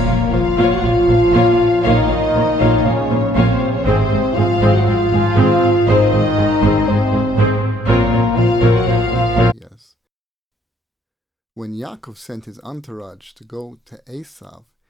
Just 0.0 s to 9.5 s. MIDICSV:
0, 0, Header, 1, 9, 480
1, 0, Start_track
1, 0, Key_signature, -5, "minor"
1, 0, Tempo, 502092
1, 1761, Time_signature, 4, 2, 24, 8
1, 9104, End_track
2, 0, Start_track
2, 0, Title_t, "Violin section"
2, 0, Program_c, 0, 48
2, 0, Note_on_c, 0, 70, 61
2, 306, Note_off_c, 0, 70, 0
2, 319, Note_on_c, 0, 77, 68
2, 677, Note_off_c, 0, 77, 0
2, 681, Note_on_c, 0, 78, 66
2, 796, Note_off_c, 0, 78, 0
2, 797, Note_on_c, 0, 77, 76
2, 1763, Note_off_c, 0, 77, 0
2, 1767, Note_on_c, 0, 75, 71
2, 2723, Note_on_c, 0, 73, 66
2, 2727, Note_off_c, 0, 75, 0
2, 3201, Note_on_c, 0, 72, 64
2, 3205, Note_off_c, 0, 73, 0
2, 3557, Note_off_c, 0, 72, 0
2, 3567, Note_on_c, 0, 73, 61
2, 3681, Note_on_c, 0, 72, 77
2, 3684, Note_off_c, 0, 73, 0
2, 4164, Note_off_c, 0, 72, 0
2, 4167, Note_on_c, 0, 77, 83
2, 4527, Note_off_c, 0, 77, 0
2, 4539, Note_on_c, 0, 78, 69
2, 4651, Note_on_c, 0, 77, 80
2, 4653, Note_off_c, 0, 78, 0
2, 5592, Note_off_c, 0, 77, 0
2, 5611, Note_on_c, 0, 75, 83
2, 6566, Note_off_c, 0, 75, 0
2, 6568, Note_on_c, 0, 72, 72
2, 7043, Note_off_c, 0, 72, 0
2, 7522, Note_on_c, 0, 70, 66
2, 7964, Note_off_c, 0, 70, 0
2, 7997, Note_on_c, 0, 77, 68
2, 8350, Note_on_c, 0, 78, 76
2, 8353, Note_off_c, 0, 77, 0
2, 8468, Note_off_c, 0, 78, 0
2, 8477, Note_on_c, 0, 77, 82
2, 9104, Note_off_c, 0, 77, 0
2, 9104, End_track
3, 0, Start_track
3, 0, Title_t, "Violin section"
3, 0, Program_c, 1, 48
3, 66, Note_on_c, 1, 77, 42
3, 71, Note_on_c, 1, 73, 48
3, 143, Note_off_c, 1, 77, 0
3, 148, Note_off_c, 1, 73, 0
3, 306, Note_on_c, 1, 72, 52
3, 306, Note_on_c, 1, 73, 46
3, 382, Note_off_c, 1, 73, 0
3, 383, Note_off_c, 1, 72, 0
3, 559, Note_on_c, 1, 77, 66
3, 562, Note_on_c, 1, 73, 70
3, 781, Note_off_c, 1, 77, 0
3, 782, Note_off_c, 1, 73, 0
3, 801, Note_on_c, 1, 73, 55
3, 802, Note_on_c, 1, 77, 51
3, 878, Note_off_c, 1, 73, 0
3, 879, Note_off_c, 1, 77, 0
3, 1040, Note_on_c, 1, 73, 40
3, 1043, Note_on_c, 1, 72, 51
3, 1116, Note_off_c, 1, 73, 0
3, 1119, Note_off_c, 1, 72, 0
3, 1273, Note_on_c, 1, 73, 61
3, 1275, Note_on_c, 1, 77, 61
3, 1500, Note_off_c, 1, 73, 0
3, 1501, Note_off_c, 1, 77, 0
3, 1762, Note_on_c, 1, 77, 77
3, 1763, Note_on_c, 1, 73, 66
3, 1982, Note_off_c, 1, 73, 0
3, 1986, Note_off_c, 1, 77, 0
3, 1994, Note_on_c, 1, 73, 44
3, 1999, Note_on_c, 1, 77, 41
3, 2070, Note_off_c, 1, 73, 0
3, 2075, Note_off_c, 1, 77, 0
3, 2244, Note_on_c, 1, 73, 49
3, 2247, Note_on_c, 1, 72, 46
3, 2321, Note_off_c, 1, 73, 0
3, 2323, Note_off_c, 1, 72, 0
3, 2474, Note_on_c, 1, 77, 65
3, 2480, Note_on_c, 1, 73, 61
3, 2703, Note_off_c, 1, 77, 0
3, 2705, Note_off_c, 1, 73, 0
3, 2723, Note_on_c, 1, 73, 49
3, 2727, Note_on_c, 1, 77, 55
3, 2800, Note_off_c, 1, 73, 0
3, 2804, Note_off_c, 1, 77, 0
3, 2956, Note_on_c, 1, 73, 45
3, 2963, Note_on_c, 1, 72, 48
3, 3033, Note_off_c, 1, 73, 0
3, 3040, Note_off_c, 1, 72, 0
3, 3209, Note_on_c, 1, 77, 67
3, 3210, Note_on_c, 1, 73, 64
3, 3431, Note_off_c, 1, 77, 0
3, 3432, Note_off_c, 1, 73, 0
3, 3697, Note_on_c, 1, 72, 77
3, 3698, Note_off_c, 1, 72, 0
3, 3698, Note_on_c, 1, 72, 71
3, 3916, Note_off_c, 1, 72, 0
3, 3931, Note_on_c, 1, 72, 45
3, 3932, Note_off_c, 1, 72, 0
3, 3932, Note_on_c, 1, 72, 42
3, 4009, Note_off_c, 1, 72, 0
3, 4177, Note_on_c, 1, 68, 47
3, 4182, Note_off_c, 1, 68, 0
3, 4182, Note_on_c, 1, 68, 44
3, 4258, Note_off_c, 1, 68, 0
3, 4414, Note_on_c, 1, 72, 72
3, 4418, Note_off_c, 1, 72, 0
3, 4418, Note_on_c, 1, 72, 74
3, 4636, Note_off_c, 1, 72, 0
3, 4655, Note_on_c, 1, 72, 52
3, 4658, Note_off_c, 1, 72, 0
3, 4658, Note_on_c, 1, 72, 61
3, 4735, Note_off_c, 1, 72, 0
3, 4903, Note_on_c, 1, 68, 44
3, 4980, Note_off_c, 1, 68, 0
3, 5143, Note_on_c, 1, 72, 65
3, 5360, Note_off_c, 1, 72, 0
3, 5614, Note_on_c, 1, 72, 73
3, 5616, Note_off_c, 1, 72, 0
3, 5616, Note_on_c, 1, 72, 86
3, 5835, Note_off_c, 1, 72, 0
3, 5855, Note_on_c, 1, 72, 47
3, 5856, Note_off_c, 1, 72, 0
3, 5856, Note_on_c, 1, 72, 57
3, 5933, Note_off_c, 1, 72, 0
3, 6092, Note_on_c, 1, 68, 52
3, 6096, Note_off_c, 1, 68, 0
3, 6096, Note_on_c, 1, 68, 51
3, 6173, Note_off_c, 1, 68, 0
3, 6322, Note_on_c, 1, 72, 71
3, 6326, Note_off_c, 1, 72, 0
3, 6326, Note_on_c, 1, 72, 76
3, 6548, Note_off_c, 1, 72, 0
3, 6570, Note_on_c, 1, 72, 67
3, 6576, Note_off_c, 1, 72, 0
3, 6576, Note_on_c, 1, 72, 63
3, 6653, Note_off_c, 1, 72, 0
3, 6806, Note_on_c, 1, 68, 47
3, 6809, Note_off_c, 1, 68, 0
3, 6809, Note_on_c, 1, 68, 56
3, 6886, Note_off_c, 1, 68, 0
3, 7043, Note_on_c, 1, 72, 71
3, 7044, Note_off_c, 1, 72, 0
3, 7044, Note_on_c, 1, 72, 65
3, 7264, Note_off_c, 1, 72, 0
3, 7521, Note_on_c, 1, 73, 68
3, 7524, Note_on_c, 1, 70, 67
3, 7742, Note_off_c, 1, 73, 0
3, 7743, Note_off_c, 1, 70, 0
3, 7761, Note_on_c, 1, 73, 47
3, 7762, Note_on_c, 1, 70, 48
3, 7838, Note_off_c, 1, 70, 0
3, 7838, Note_off_c, 1, 73, 0
3, 7997, Note_on_c, 1, 72, 53
3, 7998, Note_on_c, 1, 65, 57
3, 8073, Note_off_c, 1, 72, 0
3, 8074, Note_off_c, 1, 65, 0
3, 8234, Note_on_c, 1, 70, 71
3, 8235, Note_on_c, 1, 73, 72
3, 8455, Note_off_c, 1, 70, 0
3, 8456, Note_off_c, 1, 73, 0
3, 8486, Note_on_c, 1, 73, 50
3, 8487, Note_on_c, 1, 70, 63
3, 8562, Note_off_c, 1, 73, 0
3, 8564, Note_off_c, 1, 70, 0
3, 8722, Note_on_c, 1, 65, 45
3, 8726, Note_on_c, 1, 72, 45
3, 8799, Note_off_c, 1, 65, 0
3, 8803, Note_off_c, 1, 72, 0
3, 8953, Note_on_c, 1, 70, 61
3, 8959, Note_on_c, 1, 73, 64
3, 9104, Note_off_c, 1, 70, 0
3, 9104, Note_off_c, 1, 73, 0
3, 9104, End_track
4, 0, Start_track
4, 0, Title_t, "French horn section"
4, 0, Program_c, 2, 60
4, 0, Note_on_c, 2, 58, 77
4, 308, Note_off_c, 2, 58, 0
4, 310, Note_on_c, 2, 65, 80
4, 673, Note_off_c, 2, 65, 0
4, 680, Note_on_c, 2, 66, 78
4, 772, Note_on_c, 2, 65, 96
4, 798, Note_off_c, 2, 66, 0
4, 1750, Note_off_c, 2, 65, 0
4, 1759, Note_on_c, 2, 63, 82
4, 2704, Note_off_c, 2, 63, 0
4, 2731, Note_on_c, 2, 61, 83
4, 3205, Note_on_c, 2, 60, 81
4, 3209, Note_off_c, 2, 61, 0
4, 3560, Note_on_c, 2, 61, 71
4, 3566, Note_off_c, 2, 60, 0
4, 3676, Note_on_c, 2, 60, 81
4, 3681, Note_off_c, 2, 61, 0
4, 4152, Note_on_c, 2, 65, 87
4, 4161, Note_off_c, 2, 60, 0
4, 4519, Note_off_c, 2, 65, 0
4, 4524, Note_on_c, 2, 66, 75
4, 4621, Note_on_c, 2, 65, 102
4, 4646, Note_off_c, 2, 66, 0
4, 5596, Note_off_c, 2, 65, 0
4, 5617, Note_on_c, 2, 63, 92
4, 6550, Note_off_c, 2, 63, 0
4, 6580, Note_on_c, 2, 60, 85
4, 7049, Note_off_c, 2, 60, 0
4, 7530, Note_on_c, 2, 58, 78
4, 7968, Note_off_c, 2, 58, 0
4, 8001, Note_on_c, 2, 65, 87
4, 8355, Note_off_c, 2, 65, 0
4, 8362, Note_on_c, 2, 66, 74
4, 8476, Note_off_c, 2, 66, 0
4, 8476, Note_on_c, 2, 65, 94
4, 9104, Note_off_c, 2, 65, 0
4, 9104, End_track
5, 0, Start_track
5, 0, Title_t, "Viola section"
5, 0, Program_c, 3, 48
5, 59, Note_on_c, 3, 58, 40
5, 63, Note_on_c, 3, 65, 52
5, 136, Note_off_c, 3, 58, 0
5, 139, Note_off_c, 3, 65, 0
5, 308, Note_on_c, 3, 65, 51
5, 311, Note_on_c, 3, 58, 50
5, 384, Note_off_c, 3, 65, 0
5, 387, Note_off_c, 3, 58, 0
5, 553, Note_on_c, 3, 65, 68
5, 556, Note_on_c, 3, 58, 60
5, 778, Note_off_c, 3, 65, 0
5, 779, Note_off_c, 3, 58, 0
5, 792, Note_on_c, 3, 58, 50
5, 794, Note_on_c, 3, 65, 46
5, 869, Note_off_c, 3, 58, 0
5, 871, Note_off_c, 3, 65, 0
5, 1035, Note_on_c, 3, 58, 46
5, 1035, Note_on_c, 3, 65, 45
5, 1111, Note_off_c, 3, 65, 0
5, 1112, Note_off_c, 3, 58, 0
5, 1276, Note_on_c, 3, 58, 65
5, 1277, Note_on_c, 3, 65, 67
5, 1502, Note_off_c, 3, 58, 0
5, 1502, Note_off_c, 3, 65, 0
5, 1763, Note_on_c, 3, 58, 69
5, 1763, Note_on_c, 3, 65, 61
5, 1986, Note_off_c, 3, 58, 0
5, 1986, Note_off_c, 3, 65, 0
5, 2007, Note_on_c, 3, 58, 42
5, 2010, Note_on_c, 3, 65, 41
5, 2084, Note_off_c, 3, 58, 0
5, 2086, Note_off_c, 3, 65, 0
5, 2248, Note_on_c, 3, 58, 51
5, 2248, Note_on_c, 3, 65, 48
5, 2324, Note_off_c, 3, 58, 0
5, 2324, Note_off_c, 3, 65, 0
5, 2487, Note_on_c, 3, 65, 58
5, 2488, Note_on_c, 3, 58, 61
5, 2709, Note_off_c, 3, 65, 0
5, 2710, Note_off_c, 3, 58, 0
5, 2731, Note_on_c, 3, 65, 51
5, 2735, Note_on_c, 3, 58, 49
5, 2807, Note_off_c, 3, 65, 0
5, 2811, Note_off_c, 3, 58, 0
5, 2969, Note_on_c, 3, 58, 54
5, 2972, Note_on_c, 3, 65, 46
5, 3046, Note_off_c, 3, 58, 0
5, 3048, Note_off_c, 3, 65, 0
5, 3206, Note_on_c, 3, 58, 72
5, 3208, Note_on_c, 3, 65, 62
5, 3430, Note_off_c, 3, 58, 0
5, 3431, Note_off_c, 3, 65, 0
5, 3684, Note_on_c, 3, 60, 61
5, 3689, Note_on_c, 3, 68, 67
5, 3909, Note_off_c, 3, 60, 0
5, 3911, Note_off_c, 3, 68, 0
5, 3933, Note_on_c, 3, 60, 49
5, 3934, Note_on_c, 3, 68, 51
5, 4010, Note_off_c, 3, 60, 0
5, 4011, Note_off_c, 3, 68, 0
5, 4180, Note_on_c, 3, 60, 51
5, 4180, Note_on_c, 3, 68, 53
5, 4256, Note_off_c, 3, 60, 0
5, 4256, Note_off_c, 3, 68, 0
5, 4412, Note_on_c, 3, 60, 65
5, 4413, Note_on_c, 3, 68, 57
5, 4633, Note_off_c, 3, 60, 0
5, 4634, Note_off_c, 3, 68, 0
5, 4655, Note_on_c, 3, 68, 49
5, 4656, Note_on_c, 3, 60, 56
5, 4732, Note_off_c, 3, 60, 0
5, 4732, Note_off_c, 3, 68, 0
5, 4892, Note_on_c, 3, 60, 49
5, 4896, Note_on_c, 3, 68, 46
5, 4969, Note_off_c, 3, 60, 0
5, 4972, Note_off_c, 3, 68, 0
5, 5126, Note_on_c, 3, 60, 78
5, 5126, Note_on_c, 3, 68, 74
5, 5351, Note_off_c, 3, 60, 0
5, 5351, Note_off_c, 3, 68, 0
5, 5617, Note_on_c, 3, 60, 62
5, 5617, Note_on_c, 3, 68, 65
5, 5836, Note_off_c, 3, 60, 0
5, 5836, Note_off_c, 3, 68, 0
5, 5858, Note_on_c, 3, 60, 47
5, 5859, Note_on_c, 3, 68, 54
5, 5935, Note_off_c, 3, 60, 0
5, 5935, Note_off_c, 3, 68, 0
5, 6097, Note_on_c, 3, 60, 53
5, 6098, Note_on_c, 3, 68, 54
5, 6173, Note_off_c, 3, 60, 0
5, 6174, Note_off_c, 3, 68, 0
5, 6341, Note_on_c, 3, 60, 74
5, 6342, Note_on_c, 3, 68, 67
5, 6556, Note_off_c, 3, 60, 0
5, 6557, Note_off_c, 3, 68, 0
5, 6583, Note_on_c, 3, 60, 56
5, 6583, Note_on_c, 3, 68, 65
5, 6659, Note_off_c, 3, 60, 0
5, 6660, Note_off_c, 3, 68, 0
5, 6819, Note_on_c, 3, 68, 56
5, 6823, Note_on_c, 3, 60, 53
5, 6896, Note_off_c, 3, 68, 0
5, 6899, Note_off_c, 3, 60, 0
5, 7059, Note_on_c, 3, 68, 69
5, 7060, Note_on_c, 3, 60, 77
5, 7272, Note_off_c, 3, 68, 0
5, 7273, Note_off_c, 3, 60, 0
5, 7521, Note_on_c, 3, 60, 71
5, 7522, Note_on_c, 3, 65, 79
5, 7741, Note_off_c, 3, 60, 0
5, 7742, Note_off_c, 3, 65, 0
5, 7765, Note_on_c, 3, 60, 52
5, 7768, Note_on_c, 3, 65, 49
5, 7841, Note_off_c, 3, 60, 0
5, 7844, Note_off_c, 3, 65, 0
5, 8009, Note_on_c, 3, 60, 54
5, 8009, Note_on_c, 3, 65, 54
5, 8085, Note_off_c, 3, 60, 0
5, 8086, Note_off_c, 3, 65, 0
5, 8245, Note_on_c, 3, 60, 57
5, 8247, Note_on_c, 3, 65, 61
5, 8461, Note_off_c, 3, 60, 0
5, 8462, Note_off_c, 3, 65, 0
5, 8487, Note_on_c, 3, 60, 55
5, 8488, Note_on_c, 3, 65, 64
5, 8564, Note_off_c, 3, 60, 0
5, 8565, Note_off_c, 3, 65, 0
5, 8725, Note_on_c, 3, 60, 43
5, 8727, Note_on_c, 3, 65, 52
5, 8802, Note_off_c, 3, 60, 0
5, 8804, Note_off_c, 3, 65, 0
5, 8963, Note_on_c, 3, 65, 67
5, 8966, Note_on_c, 3, 60, 69
5, 9104, Note_off_c, 3, 60, 0
5, 9104, Note_off_c, 3, 65, 0
5, 9104, End_track
6, 0, Start_track
6, 0, Title_t, "Trombone section"
6, 0, Program_c, 4, 61
6, 0, Note_on_c, 4, 46, 69
6, 314, Note_off_c, 4, 46, 0
6, 315, Note_on_c, 4, 53, 76
6, 675, Note_off_c, 4, 53, 0
6, 687, Note_on_c, 4, 54, 66
6, 793, Note_on_c, 4, 53, 76
6, 801, Note_off_c, 4, 54, 0
6, 1741, Note_off_c, 4, 53, 0
6, 1754, Note_on_c, 4, 51, 86
6, 2701, Note_off_c, 4, 51, 0
6, 2723, Note_on_c, 4, 49, 69
6, 3205, Note_off_c, 4, 49, 0
6, 3215, Note_on_c, 4, 48, 61
6, 3571, Note_off_c, 4, 48, 0
6, 3578, Note_on_c, 4, 49, 59
6, 3686, Note_on_c, 4, 48, 75
6, 3692, Note_off_c, 4, 49, 0
6, 4157, Note_off_c, 4, 48, 0
6, 4171, Note_on_c, 4, 53, 73
6, 4529, Note_off_c, 4, 53, 0
6, 4536, Note_on_c, 4, 54, 63
6, 4649, Note_off_c, 4, 54, 0
6, 4655, Note_on_c, 4, 53, 86
6, 5594, Note_off_c, 4, 53, 0
6, 5615, Note_on_c, 4, 51, 91
6, 6549, Note_off_c, 4, 51, 0
6, 6593, Note_on_c, 4, 48, 64
6, 7046, Note_off_c, 4, 48, 0
6, 7515, Note_on_c, 4, 46, 76
6, 7960, Note_off_c, 4, 46, 0
6, 7999, Note_on_c, 4, 53, 75
6, 8348, Note_on_c, 4, 54, 69
6, 8354, Note_off_c, 4, 53, 0
6, 8467, Note_off_c, 4, 54, 0
6, 8470, Note_on_c, 4, 53, 81
6, 9104, Note_off_c, 4, 53, 0
6, 9104, End_track
7, 0, Start_track
7, 0, Title_t, "Cello section"
7, 0, Program_c, 5, 48
7, 72, Note_on_c, 5, 46, 51
7, 149, Note_off_c, 5, 46, 0
7, 317, Note_on_c, 5, 46, 51
7, 394, Note_off_c, 5, 46, 0
7, 557, Note_on_c, 5, 46, 81
7, 634, Note_off_c, 5, 46, 0
7, 799, Note_on_c, 5, 46, 50
7, 875, Note_off_c, 5, 46, 0
7, 1040, Note_on_c, 5, 46, 47
7, 1116, Note_off_c, 5, 46, 0
7, 1293, Note_on_c, 5, 46, 63
7, 1370, Note_off_c, 5, 46, 0
7, 1768, Note_on_c, 5, 46, 63
7, 1845, Note_off_c, 5, 46, 0
7, 2012, Note_on_c, 5, 46, 52
7, 2089, Note_off_c, 5, 46, 0
7, 2256, Note_on_c, 5, 46, 55
7, 2332, Note_off_c, 5, 46, 0
7, 2492, Note_on_c, 5, 46, 75
7, 2569, Note_off_c, 5, 46, 0
7, 2726, Note_on_c, 5, 46, 49
7, 2802, Note_off_c, 5, 46, 0
7, 2972, Note_on_c, 5, 46, 50
7, 3048, Note_off_c, 5, 46, 0
7, 3208, Note_on_c, 5, 46, 70
7, 3285, Note_off_c, 5, 46, 0
7, 3693, Note_on_c, 5, 44, 67
7, 3770, Note_off_c, 5, 44, 0
7, 3938, Note_on_c, 5, 44, 48
7, 4014, Note_off_c, 5, 44, 0
7, 4175, Note_on_c, 5, 44, 50
7, 4251, Note_off_c, 5, 44, 0
7, 4412, Note_on_c, 5, 44, 81
7, 4489, Note_off_c, 5, 44, 0
7, 4648, Note_on_c, 5, 44, 57
7, 4725, Note_off_c, 5, 44, 0
7, 4891, Note_on_c, 5, 44, 55
7, 4968, Note_off_c, 5, 44, 0
7, 5132, Note_on_c, 5, 44, 72
7, 5209, Note_off_c, 5, 44, 0
7, 5622, Note_on_c, 5, 44, 67
7, 5699, Note_off_c, 5, 44, 0
7, 5858, Note_on_c, 5, 44, 51
7, 5935, Note_off_c, 5, 44, 0
7, 6093, Note_on_c, 5, 44, 60
7, 6170, Note_off_c, 5, 44, 0
7, 6335, Note_on_c, 5, 44, 85
7, 6411, Note_off_c, 5, 44, 0
7, 6574, Note_on_c, 5, 44, 55
7, 6651, Note_off_c, 5, 44, 0
7, 6807, Note_on_c, 5, 44, 52
7, 6883, Note_off_c, 5, 44, 0
7, 7049, Note_on_c, 5, 44, 74
7, 7126, Note_off_c, 5, 44, 0
7, 7520, Note_on_c, 5, 46, 68
7, 7596, Note_off_c, 5, 46, 0
7, 7759, Note_on_c, 5, 46, 56
7, 7836, Note_off_c, 5, 46, 0
7, 8004, Note_on_c, 5, 46, 59
7, 8080, Note_off_c, 5, 46, 0
7, 8239, Note_on_c, 5, 46, 83
7, 8316, Note_off_c, 5, 46, 0
7, 8472, Note_on_c, 5, 46, 48
7, 8548, Note_off_c, 5, 46, 0
7, 8709, Note_on_c, 5, 46, 53
7, 8785, Note_off_c, 5, 46, 0
7, 8949, Note_on_c, 5, 46, 73
7, 9026, Note_off_c, 5, 46, 0
7, 9104, End_track
8, 0, Start_track
8, 0, Title_t, "Double bass section"
8, 0, Program_c, 6, 48
8, 67, Note_on_c, 6, 34, 47
8, 144, Note_off_c, 6, 34, 0
8, 308, Note_on_c, 6, 34, 46
8, 385, Note_off_c, 6, 34, 0
8, 548, Note_on_c, 6, 34, 69
8, 625, Note_off_c, 6, 34, 0
8, 788, Note_on_c, 6, 34, 49
8, 865, Note_off_c, 6, 34, 0
8, 1030, Note_on_c, 6, 34, 50
8, 1106, Note_off_c, 6, 34, 0
8, 1275, Note_on_c, 6, 34, 67
8, 1351, Note_off_c, 6, 34, 0
8, 1766, Note_on_c, 6, 34, 73
8, 1842, Note_off_c, 6, 34, 0
8, 2009, Note_on_c, 6, 34, 46
8, 2085, Note_off_c, 6, 34, 0
8, 2247, Note_on_c, 6, 34, 49
8, 2324, Note_off_c, 6, 34, 0
8, 2494, Note_on_c, 6, 34, 75
8, 2570, Note_off_c, 6, 34, 0
8, 2732, Note_on_c, 6, 34, 47
8, 2808, Note_off_c, 6, 34, 0
8, 2973, Note_on_c, 6, 34, 50
8, 3049, Note_off_c, 6, 34, 0
8, 3209, Note_on_c, 6, 34, 74
8, 3286, Note_off_c, 6, 34, 0
8, 3690, Note_on_c, 6, 32, 81
8, 3766, Note_off_c, 6, 32, 0
8, 3932, Note_on_c, 6, 32, 52
8, 4008, Note_off_c, 6, 32, 0
8, 4176, Note_on_c, 6, 32, 51
8, 4253, Note_off_c, 6, 32, 0
8, 4414, Note_on_c, 6, 32, 70
8, 4490, Note_off_c, 6, 32, 0
8, 4655, Note_on_c, 6, 32, 54
8, 4732, Note_off_c, 6, 32, 0
8, 4900, Note_on_c, 6, 32, 50
8, 4977, Note_off_c, 6, 32, 0
8, 5141, Note_on_c, 6, 32, 77
8, 5218, Note_off_c, 6, 32, 0
8, 5620, Note_on_c, 6, 32, 80
8, 5697, Note_off_c, 6, 32, 0
8, 5861, Note_on_c, 6, 32, 49
8, 5938, Note_off_c, 6, 32, 0
8, 6100, Note_on_c, 6, 32, 53
8, 6176, Note_off_c, 6, 32, 0
8, 6339, Note_on_c, 6, 32, 78
8, 6416, Note_off_c, 6, 32, 0
8, 6581, Note_on_c, 6, 32, 54
8, 6658, Note_off_c, 6, 32, 0
8, 6816, Note_on_c, 6, 32, 52
8, 6892, Note_off_c, 6, 32, 0
8, 7046, Note_on_c, 6, 32, 80
8, 7122, Note_off_c, 6, 32, 0
8, 7526, Note_on_c, 6, 34, 83
8, 7602, Note_off_c, 6, 34, 0
8, 7768, Note_on_c, 6, 34, 53
8, 7845, Note_off_c, 6, 34, 0
8, 8003, Note_on_c, 6, 34, 53
8, 8079, Note_off_c, 6, 34, 0
8, 8239, Note_on_c, 6, 34, 78
8, 8316, Note_off_c, 6, 34, 0
8, 8480, Note_on_c, 6, 34, 51
8, 8557, Note_off_c, 6, 34, 0
8, 8719, Note_on_c, 6, 34, 50
8, 8795, Note_off_c, 6, 34, 0
8, 8947, Note_on_c, 6, 34, 74
8, 9024, Note_off_c, 6, 34, 0
8, 9104, End_track
9, 0, Start_track
9, 0, Title_t, "Impact"
9, 0, Program_c, 7, 103
9, 0, Note_on_c, 7, 60, 68
9, 1760, Note_off_c, 7, 60, 0
9, 9104, End_track
0, 0, End_of_file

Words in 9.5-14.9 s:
yes. When Yaakov sent his entourage to go to Esav,